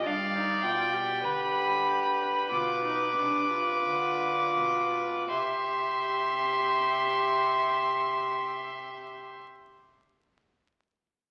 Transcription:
X:1
M:4/4
L:1/16
Q:1/4=40
K:Gphr
V:1 name="Violin"
f2 g2 =b4 d'8 | c'16 |]
V:2 name="Violin"
d4 =B12 | =e16 |]
V:3 name="Viola"
D E F G4- G F E D F4- F | G16 |]
V:4 name="Cello" clef=bass
G,,2 =B,,2 D,4 B,,2 C,2 D,2 B,,2 | C,16 |]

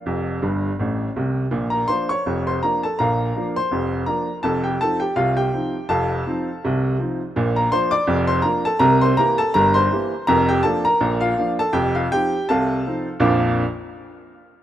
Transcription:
X:1
M:2/4
L:1/16
Q:"Swing 16ths" 1/4=82
K:Bb
V:1 name="Upright piano"
[Fdf]6 z2 | z [Bb] [cc'] [_d_d']2 [cc'] [Bb] [Aa] | [Bfb]3 [cc']3 [Bb]2 | [Aa] [Gg] [Aa] [Gg] [Ff] [Gg]3 |
[Afa]6 z2 | z [Bb] [cc'] [dd']2 [cc'] [Bb] [Aa] | [Bb] [cc'] [Bb] [Aa] [Bb] [cc']3 | [Bb] [Gg] [Aa] [Bb]2 [Ff]2 [Aa] |
[Gg] [Ff] [Gg]2 [Afa]4 | [B,,,F,,F,B,DFd']2 z6 |]
V:2 name="Upright piano" clef=bass
[F,,,F,,]2 [G,,,G,,]2 [A,,,A,,]2 [C,,C,]2 | [B,,,B,,]2 [F,B,D]2 [F,,,F,,]2 [F,B,D]2 | [B,,,B,,]2 [F,B,D]2 [F,,,F,,]2 [F,B,D]2 | [F,,,F,,]2 [F,CE]2 [C,,C,]2 [F,CE]2 |
[F,,,F,,]2 [F,CE]2 [C,,C,]2 [F,CE]2 | [B,,,B,,]2 [F,B,D]2 [F,,,F,,]2 [F,B,D]2 | [C,,C,]2 [=E,B,G]2 [G,,,G,,]2 [E,B,G]2 | [F,,,F,,]2 [F,B,D]2 [B,,,B,,]2 [F,B,D]2 |
[F,,,F,,]2 [F,CE]2 [C,,C,]2 [F,CE]2 | z8 |]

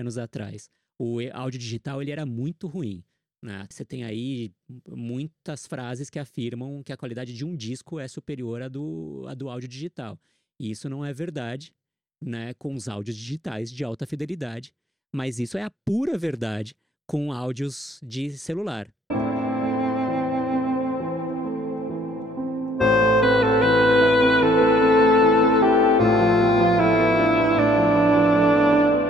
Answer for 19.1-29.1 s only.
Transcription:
X:1
M:4/4
L:1/16
Q:1/4=75
K:Am
V:1 name="Alto saxophone"
C12 z4 | c2 B A B4 A6 G2 | F4 E4 D8 |]
V:2 name="Grand piano"
A,,2 A,2 E,2 C2 E,2 A,2 E,2 C2 | [A,,,A,,] A, C A, E, C E C E, A, C A, E, C E C | [A,,,A,,] F, B, F, A, B, D B, A,, F, B, F, A, B, D B, |]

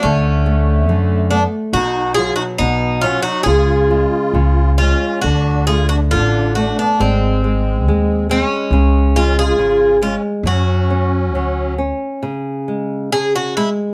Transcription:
X:1
M:2/4
L:1/16
Q:1/4=69
K:F#m
V:1 name="Bouzouki"
C6 D2 | F2 G F ^D2 ^E F | G6 ^E2 | F2 G F ^E2 F D |
^B,6 C2- | C2 ^E G3 E2 | F6 z2 | [K:C#m] z4 G F E2 |]
V:2 name="Accordion"
A,6 B,2 | ^D2 ^E D B,2 C D | ^E6 C2 | D2 ^E D D2 D B, |
G,6 G,2- | G,2 C ^E3 C2 | C6 z2 | [K:C#m] z8 |]
V:3 name="Nylon-string guitar" clef=bass
D,2 A,2 D,2 A,2 | B,,2 F,2 B,,2 F,2 | C,2 G,2 C,2 G,2 | D,2 A,2 D,2 A,2 |
G,2 G,2 G,2 G,2 | C,2 G,2 C,2 G,2 | F,2 C2 F,2 C2 | [K:C#m] C,2 G,2 C,2 G,2 |]
V:4 name="Upright bass" clef=bass
D,,4 F,,4 | B,,,4 B,,,4 | C,,4 C,,4 | D,,4 A,,,4 |
G,,,4 ^D,,4 | C,,4 G,,,4 | F,,4 D,,4 | [K:C#m] z8 |]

